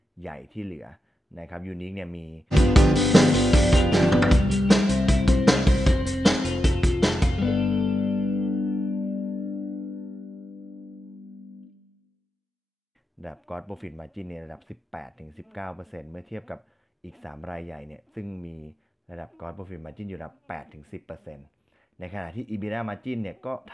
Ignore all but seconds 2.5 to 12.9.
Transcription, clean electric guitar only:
2.50 2.75 F3 medium
2.50 3.14 D4 medium
2.50 3.32 F4 medium
2.57 2.94 B3 medium
2.76 4.30 F3 medium
2.96 4.10 B3 medium
3.15 3.52 D4 medium
3.34 3.71 F4 medium
3.53 3.91 D4 medium
3.72 4.34 F4 medium
3.92 4.35 D4 medium
4.11 4.35 B3 medium
4.31 4.49 G3 medium
4.50 5.90 G3 medium
4.69 5.07 E4 medium
4.89 5.27 C4 soft
5.08 5.47 E4 medium
5.28 5.65 C4 medium
5.47 5.57 D4 medium
5.57 5.90 E4 soft
5.67 5.85 C4 medium
5.86 6.04 C4 medium
6.05 7.42 C4 medium
6.25 6.64 A4 medium
6.44 6.82 F4 soft
6.64 7.02 A4 medium
6.83 7.21 F4 soft
7.02 7.47 A4 medium
7.22 7.44 F4 soft
7.38 11.62 G3 medium
7.38 11.66 B3 medium
7.45 11.69 D4 medium
7.45 11.72 A4 medium

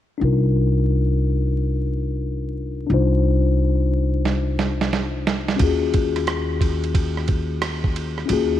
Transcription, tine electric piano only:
0.18 2.85 D4 medium
0.18 2.86 D#4 medium
0.22 2.87 F4 medium
0.22 2.89 A#4 medium
2.87 5.54 D4 medium
2.87 5.56 D#4 medium
2.91 5.57 F4 medium
2.91 5.58 C5 medium
5.56 8.24 C#4 medium
5.56 8.25 F4 medium
5.61 8.26 F#4 medium
5.61 8.28 G#4 medium
8.26 8.60 C#4 medium
8.26 8.60 F4 medium
8.31 8.60 F#4 medium
8.31 8.60 G#4 medium

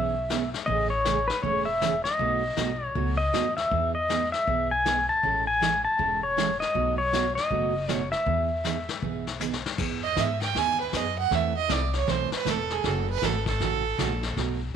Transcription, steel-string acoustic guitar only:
0.00 0.13 E3 medium
0.00 0.14 B3 medium
0.00 0.14 C#4 medium
0.00 0.14 G#4 medium
0.30 0.41 E3 medium
0.30 0.41 B3 medium
0.30 0.42 C#4 medium
0.30 0.42 G#4 medium
0.67 0.89 C#3 medium
0.67 0.89 E3 medium
0.67 0.89 A3 medium
0.67 0.89 C#4 medium
0.67 0.90 G#4 medium
1.05 1.17 C#3 medium
1.05 1.17 E3 medium
1.05 1.17 A3 medium
1.05 1.17 C#4 medium
1.05 1.18 G#4 medium
1.44 1.65 C#3 medium
1.44 1.65 E3 medium
1.44 1.65 A3 medium
1.44 1.66 C#4 medium
1.44 1.66 G#4 medium
1.81 1.93 C#3 medium
1.81 1.93 E3 medium
1.81 1.93 A3 medium
1.81 1.93 C#4 medium
1.81 1.93 G#4 medium
2.19 2.41 B2 medium
2.19 2.41 F#3 medium
2.19 2.41 A3 medium
2.19 2.41 D#4 medium
2.19 2.42 F#4 medium
2.57 2.69 B2 medium
2.57 2.69 F#3 medium
2.57 2.69 A3 medium
2.57 2.69 D#4 medium
2.57 2.69 F#4 medium
2.95 3.17 B2 medium
2.95 3.17 F#3 medium
2.95 3.17 A3 medium
2.95 3.17 D#4 medium
2.95 3.17 F#4 medium
3.33 3.44 B2 medium
3.33 3.45 F#3 medium
3.33 3.45 A3 medium
3.33 3.45 D#4 medium
3.33 3.45 F#4 medium
3.71 3.93 E3 medium
3.71 3.93 B3 medium
3.71 3.93 D#4 medium
3.71 3.93 G#4 medium
4.08 4.20 E3 medium
4.08 4.21 B3 medium
4.08 4.21 D#4 medium
4.08 4.21 G#4 medium
4.47 4.69 E3 medium
4.47 4.69 B3 medium
4.47 4.69 D#4 medium
4.47 4.69 G#4 medium
4.85 4.97 E3 medium
4.85 4.97 B3 medium
4.85 4.97 D#4 medium
4.85 4.97 G#4 medium
5.23 5.45 E3 medium
5.23 5.45 G#3 medium
5.23 5.45 C#4 medium
5.23 5.45 E4 medium
5.23 5.46 A4 medium
5.61 5.72 E3 medium
5.61 5.72 G#3 medium
5.61 5.73 C#4 medium
5.61 5.73 E4 medium
5.61 5.73 A4 medium
5.98 6.20 E3 medium
5.98 6.20 G#3 medium
5.98 6.20 C#4 medium
5.98 6.21 E4 medium
5.98 6.21 A4 medium
6.37 6.48 E3 medium
6.37 6.49 G#3 medium
6.37 6.49 C#4 medium
6.37 6.49 E4 medium
6.37 6.49 A4 medium
6.74 6.96 B2 medium
6.74 6.96 F#3 medium
6.74 6.96 A3 medium
6.74 6.97 D#4 medium
6.74 6.97 F#4 medium
7.12 7.24 B2 medium
7.12 7.24 F#3 medium
7.12 7.25 A3 medium
7.12 7.25 D#4 medium
7.12 7.25 F#4 medium
7.50 7.72 B2 medium
7.50 7.72 F#3 medium
7.50 7.72 A3 medium
7.50 7.73 D#4 medium
7.50 7.73 F#4 medium
7.88 8.00 B2 medium
7.88 8.00 F#3 medium
7.88 8.00 A3 medium
7.88 8.01 D#4 medium
7.88 8.01 F#4 medium
8.26 8.48 E3 medium
8.26 8.48 B3 medium
8.26 8.48 D#4 medium
8.26 8.49 G#4 medium
8.64 8.76 E3 medium
8.64 8.76 B3 medium
8.64 8.76 D#4 medium
8.64 8.77 G#4 medium
9.02 9.24 E3 medium
9.02 9.24 B3 medium
9.02 9.24 D#4 medium
9.02 9.25 G#4 medium
9.40 9.52 E3 medium
9.40 9.52 B3 medium
9.40 9.52 D#4 medium
9.40 9.53 G#4 medium
9.77 10.00 E3 medium
9.77 10.00 B3 medium
9.77 10.00 D#4 medium
9.77 10.01 G#4 medium
10.15 10.28 E3 medium
10.15 10.28 B3 medium
10.15 10.28 D#4 medium
10.15 10.28 G#4 medium
10.54 10.76 E3 medium
10.54 10.77 B3 medium
10.54 10.77 D#4 medium
10.54 10.77 G#4 medium
10.92 11.04 E3 medium
10.92 11.04 B3 medium
10.92 11.05 D#4 medium
10.92 11.05 G#4 medium
11.30 11.52 E3 medium
11.30 11.53 A3 medium
11.30 11.53 C4 medium
11.30 11.53 E4 medium
11.30 11.53 B4 medium
11.69 11.80 E3 medium
11.69 11.81 A3 medium
11.69 11.81 C4 medium
11.69 11.81 E4 medium
11.69 11.81 B4 medium
12.06 12.28 E3 medium
12.06 12.29 A3 medium
12.06 12.29 C4 medium
12.06 12.29 E4 medium
12.06 12.29 B4 medium
12.44 12.57 E3 medium
12.44 12.57 A3 medium
12.44 12.57 C4 medium
12.44 12.57 E4 medium
12.44 12.57 B4 medium
12.84 13.05 C#3 medium
12.84 13.05 E3 medium
12.84 13.06 A3 medium
12.84 13.06 C#4 medium
12.84 13.06 F#4 medium
13.22 13.33 C#3 medium
13.22 13.34 E3 medium
13.22 13.34 A3 medium
13.22 13.34 C#4 medium
13.22 13.34 F#4 medium
13.60 13.82 C#3 medium
13.60 13.82 E3 medium
13.60 13.82 A3 medium
13.60 13.82 C#4 medium
13.60 13.82 F#4 medium
13.98 14.10 C#3 medium
13.98 14.10 E3 medium
13.98 14.10 A3 medium
13.98 14.10 C#4 medium
13.98 14.10 F#4 medium
14.36 14.58 B2 medium
14.36 14.58 F#3 medium
14.36 14.58 A3 medium
14.36 14.59 D#4 medium
14.36 14.59 F#4 medium

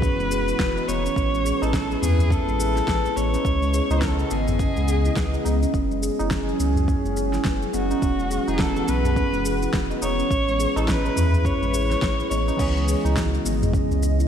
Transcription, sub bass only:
0.19 0.53 E1 medium
0.59 0.79 E1 medium
0.88 1.08 E1 medium
1.16 1.52 A1 medium
1.62 1.95 A1 medium
2.02 2.38 E2 medium
2.48 2.81 A1 loud
2.88 3.08 A1 medium
3.16 3.37 A1 medium
3.45 3.81 C#2 loud
3.90 4.24 C#2 medium
4.31 4.67 G#1 medium
4.77 5.10 C#2 medium
5.17 5.37 C#2 medium
5.45 5.65 C#2 medium
5.74 6.10 F#1 medium
6.20 6.53 F#1 medium
6.59 6.95 C#2 medium
7.05 7.38 F#1 medium
7.45 7.65 F#1 medium
7.74 7.94 F#1 medium
8.02 8.38 E1 loud
8.48 8.81 E1 medium
8.88 9.24 B1 medium
9.33 9.67 E1 medium
9.73 9.94 E1 medium
10.02 10.22 E1 medium
10.31 10.66 A1 loud
10.76 11.10 A1 medium
11.16 11.52 E2 medium
11.62 11.96 A1 loud
12.02 12.22 A1 medium
12.31 12.51 A1 medium
12.59 12.95 C#2 loud
13.05 13.38 C#2 medium
13.45 13.81 G#1 medium
13.91 14.24 C#2 loud

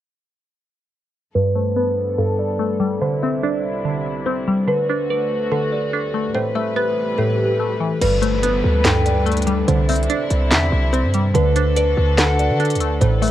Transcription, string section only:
1.35 3.00 G2 medium
1.35 3.00 D3 medium
1.35 3.00 B3 medium
1.35 3.00 A4 medium
3.01 4.66 C2 medium
3.01 4.66 C3 medium
3.01 4.66 D4 medium
3.01 4.66 E4 medium
4.68 6.33 D2 medium
4.68 6.33 D3 medium
4.68 6.33 A3 medium
4.68 6.33 F#4 medium
6.35 8.00 A2 medium
6.35 8.00 C3 medium
6.35 8.00 E3 medium
6.35 8.00 B4 medium
8.01 9.67 G3 medium
8.01 11.31 D4 medium
8.01 9.67 A4 medium
8.01 9.66 B4 medium
9.68 11.33 C3 medium
9.68 11.33 C4 medium
9.68 11.33 E4 loud
11.35 13.00 D3 medium
11.35 13.00 D4 medium
11.35 13.00 F#4 medium
11.35 13.00 A4 medium
13.02 13.31 A3 medium
13.02 13.31 E4 medium
13.02 13.31 A4 medium
13.02 13.31 B4 medium

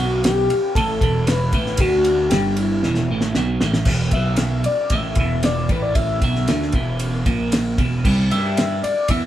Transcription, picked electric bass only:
0.00 0.47 B1 medium
0.51 muted picked electric bass stroke soft
0.76 1.00 A1 medium
1.02 1.50 E1 medium
1.53 1.78 A1 medium
1.79 2.28 D2 medium
2.31 2.80 G1 medium
2.83 3.08 E1 medium
3.10 3.34 A1 loud
3.35 3.60 B1 medium
3.60 3.85 A1 medium
3.86 4.11 E1 medium
4.12 4.62 B1 medium
4.66 muted picked electric bass stroke soft
4.91 5.16 A1 medium
5.17 5.66 E1 medium
5.70 6.19 A1 medium
6.22 6.47 B1 medium
6.49 6.73 D2 medium
6.74 7.23 E1 loud
7.26 7.75 A#1 medium
7.78 8.03 E1 medium
8.05 8.29 C2 medium
8.32 8.80 G2 medium
8.84 muted picked electric bass stroke soft
9.09 9.26 E2 medium

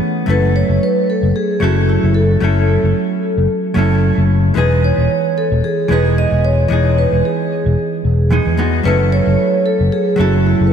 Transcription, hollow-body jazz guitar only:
0.00 0.25 E3 medium
0.00 0.25 A3 medium
0.00 0.26 B3 medium
0.00 0.26 C#4 medium
0.00 0.27 G#4 loud
0.26 1.58 F#3 medium
0.26 1.59 A3 medium
0.26 1.59 C#4 medium
0.26 1.60 E4 medium
0.30 1.60 A4 medium
1.60 2.39 F#3 medium
1.60 2.39 A3 medium
1.60 2.40 C#4 medium
1.60 2.40 E4 medium
1.60 2.40 A4 medium
2.40 3.73 F#3 medium
2.40 3.73 A3 medium
2.40 3.73 C#4 medium
2.40 3.74 E4 medium
2.44 3.75 A4 medium
3.74 4.53 F#3 medium
3.74 4.53 A3 medium
3.74 4.54 C#4 medium
3.74 4.54 E4 medium
3.78 4.55 A4 medium
4.54 5.87 E3 medium
4.54 5.87 G#3 medium
4.54 5.88 B3 medium
4.54 5.88 D#4 medium
4.58 5.89 G#4 medium
5.88 6.67 E3 medium
5.88 6.67 G#3 medium
5.88 6.68 B3 medium
5.88 6.69 D#4 medium
5.93 6.69 G#4 medium
6.68 8.01 E3 medium
6.68 8.02 G#3 medium
6.68 8.02 B3 medium
6.68 8.03 D#4 medium
6.73 8.03 G#4 medium
8.31 8.55 E3 medium
8.31 8.56 G#3 medium
8.31 8.56 B3 medium
8.31 8.56 D#4 medium
8.31 8.56 G#4 medium
8.57 8.82 E3 medium
8.57 8.82 G#3 medium
8.57 8.82 B3 medium
8.57 8.83 D#4 medium
8.57 8.83 F#4 medium
8.83 10.15 F#3 medium
8.83 10.16 A3 medium
8.83 10.16 C#4 medium
8.83 10.17 E4 medium
8.83 10.17 A4 medium
10.16 10.73 F#3 medium
10.16 10.73 A3 medium
10.16 10.73 C#4 medium
10.16 10.73 E4 medium
10.21 10.73 A4 medium

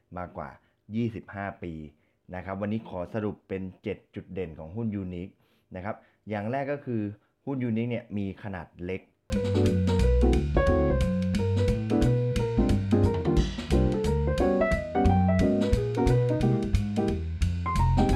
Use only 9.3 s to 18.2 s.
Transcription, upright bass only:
9.32 9.64 G2 medium
9.65 9.98 F#2 medium
9.99 10.32 B1 medium
10.32 10.66 D2 medium
10.66 10.77 E2 medium
10.77 10.88 D2 soft
10.89 11.00 C2 medium
11.00 11.33 F#2 medium
11.34 11.67 G2 medium
11.68 12.01 A2 medium
12.01 12.34 B2 loud
12.35 12.68 A#2 medium
12.69 13.02 G2 loud
13.02 13.36 F2 medium
13.36 13.69 D#2 medium
13.70 13.90 C2 medium
13.92 muted upright bass stroke soft
14.04 14.37 D2 medium
14.37 14.58 D#2 medium
14.59 muted upright bass stroke soft
14.71 15.04 E2 medium
15.04 15.38 F#2 loud
15.38 15.71 G#2 medium
15.72 16.05 A#2 medium
16.06 16.39 B2 medium
16.40 16.52 C3 medium
16.52 16.62 A#2 medium
16.63 16.73 G2 medium
16.73 17.07 G#2 medium
17.08 17.40 E2 medium
17.41 17.74 F2 medium
17.75 18.08 F1 medium
18.09 18.16 G1 loud

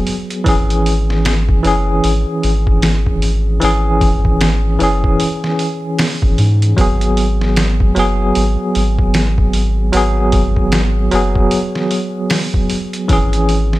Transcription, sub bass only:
0.46 1.62 G#1 loud
1.65 2.00 F#1 loud
2.04 2.25 G#1 medium
2.44 3.59 G#1 loud
3.63 4.78 G#1 loud
4.81 5.16 F#1 loud
6.23 6.37 G#1 medium
6.38 6.74 G#2 medium
6.78 7.93 G#1 loud
7.96 8.32 F#1 loud
8.36 8.57 G#1 medium
8.76 9.91 G#1 loud
9.94 11.09 G#1 loud
11.13 11.48 F#1 loud
13.10 13.80 G#1 loud

